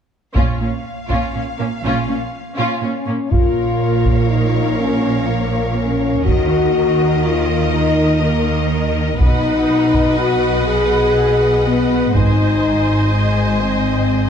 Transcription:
0.35 A#1 A#2 C#4 F4 F5, taiko
0.60 A#2 C#4
1.09 A#2 C#4 F4, taiko
1.34 A#2 C#4
1.58 A#2 A#3 C#4
1.84 A#1 A#2 C#4 F4
2.09 A#2 C#4
2.58 A#2 C#4 F4
2.82 A#2 C#4
3.07 A#2 A#3 C#4
3.30 A#1 A#2 F4 A#4 C#5 F5, taiko
4.05 taiko
4.30 D#4
4.78 C#4
5.28 A#3
5.77 C#4
6.25 D#2 D#3 F#4 A#4 D#5, taiko
7.24 F4
7.72 D#4
8.21 A#3
9.20 B1 B2 D#4 B4 D#5 F#5, taiko
9.94 taiko
10.19 F#4
10.67 G#4
11.66 B3
12.14 G#1 G#2 D#4 C5 D#5 G#5, taiko
13.13 G#3
13.61 C4

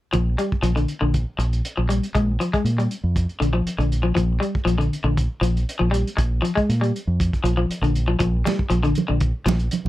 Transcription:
0.13 A#1 F3, kick, closed hi-hat
0.38 G3, closed hi-hat
0.52 kick
0.62 A#1 F3, closed hi-hat
0.76 D3, closed hi-hat
0.88 closed hi-hat
1.01 A#1 D3
1.14 kick, closed hi-hat
1.38 A#1, muted clean electric guitar stroke, closed hi-hat
1.53 closed hi-hat
1.65 closed hi-hat
1.77 A#1 F3
1.89 G3, closed hi-hat
2.03 closed hi-hat
2.15 A#1 G#3, kick, closed hi-hat
2.40 F3, closed hi-hat
2.53 G#3, muted fingered electric bass stroke, kick, closed hi-hat
2.65 A#2, closed hi-hat
2.78 G3, closed hi-hat
2.91 closed hi-hat
3.04 F2
3.16 kick, closed hi-hat
3.29 closed hi-hat
3.40 A#1 D3, closed hi-hat
3.53 F3
3.67 closed hi-hat
3.78 A#1 D3, closed hi-hat
3.92 closed hi-hat
4.03 F3
4.15 A#1 F3, kick, closed hi-hat
4.40 G3, closed hi-hat
4.55 kick
4.65 A#1 F3, closed hi-hat
4.78 D3, closed hi-hat
4.93 closed hi-hat
5.04 A#1 D3
5.17 kick, closed hi-hat
5.41 A#1 F3, closed hi-hat
5.57 closed hi-hat
5.69 closed hi-hat
5.79 A#1 F3
5.91 G3, closed hi-hat
6.07 closed hi-hat
6.17 A#1, muted clean electric guitar stroke, kick, closed hi-hat
6.42 F3, closed hi-hat
6.55 G#3, muted fingered electric bass stroke, kick, closed hi-hat
6.69 A#2, closed hi-hat
6.81 G3, closed hi-hat
6.96 closed hi-hat
7.07 F2
7.20 kick, closed hi-hat
7.33 kick, closed hi-hat
7.44 A#1 F3, closed hi-hat
7.57 F3
7.71 closed hi-hat
7.82 A#1 D3, closed hi-hat
7.95 closed hi-hat
8.08 F3
8.19 A#1 F3, kick, closed hi-hat, high conga
8.45 G3, snare, closed hi-hat, high conga
8.59 kick
8.70 A#1 F3, closed hi-hat, high conga
8.83 D3, closed hi-hat
8.95 closed hi-hat, high conga
9.08 A#1 D3
9.20 kick, closed hi-hat, high conga
9.46 A#1 F3, snare, closed hi-hat, high conga
9.59 closed hi-hat
9.71 closed hi-hat, high conga
9.85 A#1

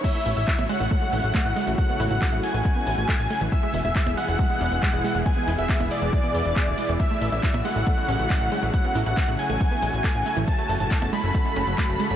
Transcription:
0.04 C#3 F#3 A3 E4 F#4 E5, kick, closed hi-hat, crash
0.15 A3, closed hi-hat
0.26 A1 A3, open hi-hat
0.37 A1 A2 E5, closed hi-hat
0.48 E4, kick, clap, closed hi-hat
0.59 A1, closed hi-hat, percussion blips
0.69 G#3 F#5, open hi-hat
0.80 A1 A3, closed hi-hat
0.91 A3, kick, closed hi-hat
1.02 A3, closed hi-hat
1.13 A1 C#4, open hi-hat
1.24 A1, closed hi-hat
1.35 A3, kick, clap, closed hi-hat
1.45 A1 A3, closed hi-hat
1.56 G#3, open hi-hat
1.67 A1 A3, closed hi-hat
1.78 F#5, kick, closed hi-hat
1.89 B3, closed hi-hat
2.00 A1 E4, open hi-hat
2.11 A1 E4 F#5, closed hi-hat
2.22 A4, kick, clap, closed hi-hat
2.32 A1 A3, closed hi-hat
2.43 G#5, open hi-hat
2.54 A1 A3, closed hi-hat
2.65 kick, closed hi-hat
2.76 B3, closed hi-hat
2.87 A1, open hi-hat
2.98 A1, closed hi-hat
3.09 A4, kick, clap, closed hi-hat
3.19 A1, closed hi-hat
3.30 A3, open hi-hat
3.41 A1 E3, closed hi-hat
3.52 B2 E3 G#3 E4 G#4 E5, kick, closed hi-hat
3.63 G#3, closed hi-hat
3.74 E1 G#3, open hi-hat
3.85 E1 G#2 E5, closed hi-hat
3.95 E4, kick, clap, closed hi-hat
4.06 E1, closed hi-hat, percussion blips
4.17 G#3 F#5, open hi-hat
4.28 E1 G#3, closed hi-hat
4.39 G#3, kick, closed hi-hat
4.50 G#3, closed hi-hat
4.61 E1 D4, open hi-hat
4.72 E1, closed hi-hat
4.82 G#3, kick, clap, closed hi-hat
4.93 E1 G#3, closed hi-hat
5.04 G#3, open hi-hat
5.15 E1 G#3, closed hi-hat
5.26 G#5, kick, closed hi-hat
5.37 B3, closed hi-hat
5.48 E1 E4, open hi-hat
5.58 E1 E4 E5, closed hi-hat
5.69 G#4, kick, clap, closed hi-hat
5.80 E1 G#3, closed hi-hat, percussion blips
5.91 D5, open hi-hat
6.02 E1 G#3, closed hi-hat
6.13 kick, closed hi-hat
6.24 B3, closed hi-hat
6.35 E2, open hi-hat
6.45 E1, closed hi-hat
6.56 G#4, kick, clap, closed hi-hat
6.67 D1, closed hi-hat
6.78 G#3, open hi-hat
6.89 E1 E3, closed hi-hat
7.00 C#3 F#3 A3 F#4 E5, kick, closed hi-hat, ride
7.11 A3, closed hi-hat
7.21 A1 A3, open hi-hat
7.32 A1 A2 E5, closed hi-hat
7.43 E4, kick, clap, closed hi-hat, ride
7.54 A1, closed hi-hat, percussion blips
7.65 G#3 F#5, open hi-hat
7.76 A1 A3, closed hi-hat
7.87 A3, kick, closed hi-hat, ride
7.98 A3, closed hi-hat
8.08 A1 C#4, open hi-hat
8.19 A1, closed hi-hat
8.30 A3, kick, clap, closed hi-hat, ride
8.41 A1 A3, closed hi-hat
8.52 G#3, open hi-hat
8.63 A1 A3, closed hi-hat
8.74 F#5, kick, closed hi-hat, ride
8.85 B3, closed hi-hat
8.95 A1 E4, open hi-hat
9.06 A1 E4 F#5, closed hi-hat
9.17 A4, kick, clap, closed hi-hat, ride
9.28 A1 A3, closed hi-hat
9.39 G#5, open hi-hat
9.50 A1 A3, closed hi-hat
9.61 kick, closed hi-hat, ride
9.71 B3, closed hi-hat
9.82 A1, open hi-hat
9.93 A1, closed hi-hat
10.04 A4, kick, clap, closed hi-hat, ride
10.15 A1, closed hi-hat
10.26 A3, open hi-hat
10.37 A1 E3, closed hi-hat
10.47 C#3 F#3 A4 A5, kick, closed hi-hat, ride
10.58 A3, closed hi-hat
10.69 F#1 A3, open hi-hat
10.80 F#1 A2 A5, closed hi-hat
10.91 E4, kick, clap, closed hi-hat, ride
11.02 F#1, closed hi-hat, percussion blips
11.13 G#3 B5, open hi-hat
11.24 F#1 A3, closed hi-hat
11.35 A3, kick, closed hi-hat, ride
11.45 A3, closed hi-hat
11.56 F#1 C#4, open hi-hat
11.67 F#1, closed hi-hat
11.78 A3, kick, clap, closed hi-hat, ride
11.89 F#1 A3, closed hi-hat
12.00 G#3, open hi-hat
12.11 F#1 A3, closed hi-hat

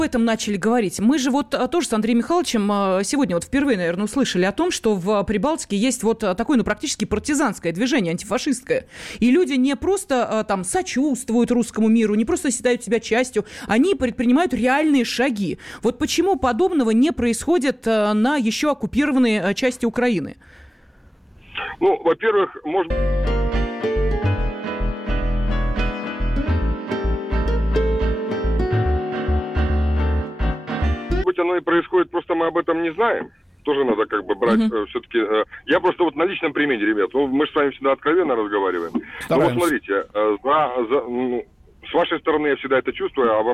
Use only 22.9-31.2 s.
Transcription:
Already playing: A#3 D4 F4 G4 C5 D5
22.97 G1
23.23 A#3 D4 F4 G4 A#4 F5
23.52 G1 A#3 D4 F4 G4 D5
23.80 A#3 D4 F4 G4 A4 D5
23.96 G1
24.11 G#4
24.22 G2 G#3 B3 D4 E4 B4
24.38 E1
24.64 G#3 B3 D4 E4 B4
24.80 E1
25.06 E1 G#3 B3 D4 E4 B4
25.22 E1
25.48 G#3 B3 D4 E4 C#5
25.76 E1 G#3 B3 D4 E4 B4
26.04 G#3 B3 D4 E4 B4
26.20 E1
26.36 D#4
26.46 E2 G3 A3 C4 D#4 A4
26.62 A1
26.88 G3 A3 C4 D#4 G4 A4
27.04 A1
27.30 A1 G3 A3 C4 D#4 A4
27.45 A1 A#4
27.71 G3 A3 C4 D#4 C5
27.76 A4
27.99 A1 G3 A3 C4 D#4 A4
28.28 G3 A3 C4 D#4 G4 A4
28.44 A1
28.59 F#4
28.71 A2 D#3 A3 C4 D4 F#4
28.86 D2
29.12 D#3 A3 C4 D4 F#4
29.28 D2
29.55 D2 D#3 A3 C4 D4 F#4
29.69 D2
29.96 D#3 A3 C4 D4 A4
30.39 A1 D#3 A3 C4 D4 F#4
30.67 D#3 A3 C4 D4 F#4
30.80 D2 A#3 D4 F4 G4 D5
31.10 G1 G4

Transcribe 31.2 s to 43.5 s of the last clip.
быть, оно и происходит, просто мы об этом не знаем тоже надо как бы брать mm-hmm. все-таки. Э, я просто вот на личном примере, ребят, ну, мы же с вами всегда откровенно разговариваем. Стараемся. Ну, вот смотрите, э, за, за, ну, с вашей стороны я всегда это чувствую, а во